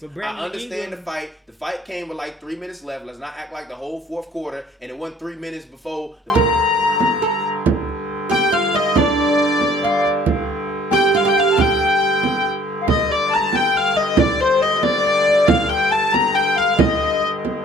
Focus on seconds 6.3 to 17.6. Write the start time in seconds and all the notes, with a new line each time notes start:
Already playing: G2 D3
6.34 A#4 A#5, frame drum
6.58 frame drum
7.01 frame drum
7.22 A4
7.66 G2 D3, frame drum
7.89 frame drum
8.30 G4 G5, frame drum
8.52 F4 F5
8.74 D#4 D#5, frame drum
8.96 D4 D5, frame drum
9.19 frame drum
9.61 frame drum
9.83 F4 F5, frame drum
10.06 frame drum
10.26 frame drum
10.49 frame drum
10.91 G4 G5, frame drum
11.14 F4 F5, frame drum
11.25 G4 G5
11.36 F5, frame drum
11.51 A5
11.57 G4 G5, frame drum
11.80 frame drum
12.02 frame drum
12.23 frame drum
12.81 F5
12.87 G2 D3 D#5, frame drum
13.09 D5, frame drum
13.29 A5
13.33 A5 A#5
13.42 A5
13.53 G5, frame drum
13.75 F5, frame drum
13.95 D#5, frame drum
14.17 D5, frame drum
14.40 C5, frame drum
14.62 D#5
14.76 D#5
14.83 D5, frame drum
15.05 frame drum
15.28 frame drum
15.47 F5, frame drum
15.69 G5, frame drum
15.91 A5
16.12 A#5, frame drum
16.34 G5, frame drum
16.56 F5, frame drum
16.77 D#5, frame drum
17.23 frame drum
17.45 frame drum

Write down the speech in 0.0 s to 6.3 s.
But Brandon I understand Ingram- the fight. The fight came with like three minutes left. Let's not act like the whole fourth quarter and it wasn't three minutes before the